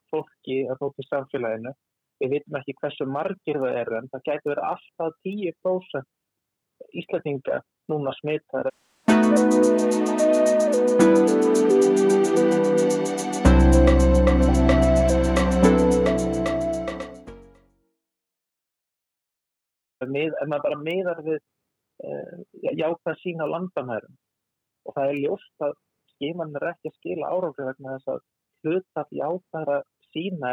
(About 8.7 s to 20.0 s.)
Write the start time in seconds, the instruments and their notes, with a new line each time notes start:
9.08 synth keys A3 B3 D#4 F#4 B4, string section A3 B3 D#4, shaker
9.23 shaker
9.31 soft synth lead D5
9.37 soft synth lead B4, shaker
9.51 shaker
9.64 shaker
9.79 shaker
9.92 shaker
10.06 shaker
10.19 soft synth lead D#5, shaker
10.33 shaker
10.46 shaker
10.60 shaker
10.67 soft synth lead D5
10.73 soft synth lead B4, shaker
10.88 shaker
10.99 string section E3 D4 G4 F#5, synth keys G3 B3 D4 E4 B4, shaker
11.15 shaker
11.27 soft synth lead A4, shaker
11.42 shaker
11.55 shaker
11.70 soft synth lead G4, shaker
11.82 shaker
11.97 shaker
12.10 soft synth lead G4, shaker
12.24 shaker
12.37 soft synth lead B4, shaker
12.51 shaker
12.64 shaker
12.78 shaker
12.90 shaker
13.06 shaker
13.18 shaker
13.33 shaker
13.45 analog synth bass C2, string section C3 F#3 C4 E4, synth keys F#3 C4 D4 E4 C5, shaker
13.60 shaker
13.73 soft synth lead C5, shaker
13.87 cross-stick, shaker
14.00 shaker
14.15 shaker
14.27 cross-stick, shaker
14.43 shaker
14.49 soft synth lead G5
14.55 soft synth lead E5, shaker
14.69 cross-stick, shaker
14.83 shaker
14.96 shaker
15.09 soft synth lead C5, shaker
15.24 shaker
15.36 cross-stick, shaker
15.52 shaker
15.63 synth keys F#3 C4 D4 E4 A4, soft synth lead B4, shaker
15.78 shaker
15.91 shaker
16.06 soft synth lead E5, cross-stick, shaker
16.18 shaker
16.33 shaker
16.46 cross-stick, shaker
16.61 shaker
16.73 shaker
16.88 cross-stick, shaker
17.00 cross-stick, shaker
17.14 shaker
17.27 analog synth bass F#1, synth keys F#3 A#3 C#4 E4 A#4, string section F#3 C#4 G#4 A#4, shaker
17.42 shaker
17.55 cross-stick, shaker
17.70 shaker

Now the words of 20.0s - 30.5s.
en maður bara meðar við uh, jákvæða sína á landamærum og það er ljóst að skimann er ekki að skila áráfri vegna þess að hlutaf jákvæða sína